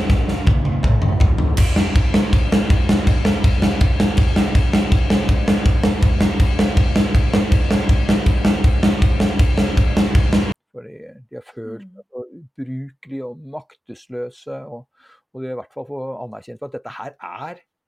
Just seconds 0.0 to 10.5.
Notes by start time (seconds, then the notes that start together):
0.09 kick, snare
0.28 snare
0.47 kick, high tom
0.65 high tom
0.83 kick, mid tom
1.02 mid tom
1.20 kick, floor tom
1.38 floor tom
1.57 kick, crash
1.76 snare
1.95 kick, crash
2.14 snare
2.33 kick, crash
2.52 snare
2.70 kick, crash
2.89 snare
3.07 kick, crash
3.25 snare
3.44 kick, crash
3.62 snare
3.81 kick, crash
4.00 snare
4.17 kick, crash
4.36 snare
4.55 kick, crash
4.73 snare
4.92 kick, crash
5.10 snare
5.29 kick, crash
5.48 snare
5.65 kick, crash
5.83 snare
6.02 kick, crash
6.21 snare
6.40 kick, crash
6.59 snare
6.77 kick, crash
6.96 snare
7.15 kick, crash
7.33 snare
7.52 kick, crash
7.71 snare
7.89 kick, crash
8.09 snare
8.26 kick, crash
8.45 snare
8.64 kick, crash
8.83 snare
9.02 kick, crash
9.20 snare
9.39 kick, crash
9.58 snare
9.77 kick, crash
9.97 snare
10.15 kick, crash
10.33 snare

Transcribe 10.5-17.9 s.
Fordi de har følt mm. seg ubrukelige og maktesløse. Og, og de har i hvert fall fått anerkjent for at dette her er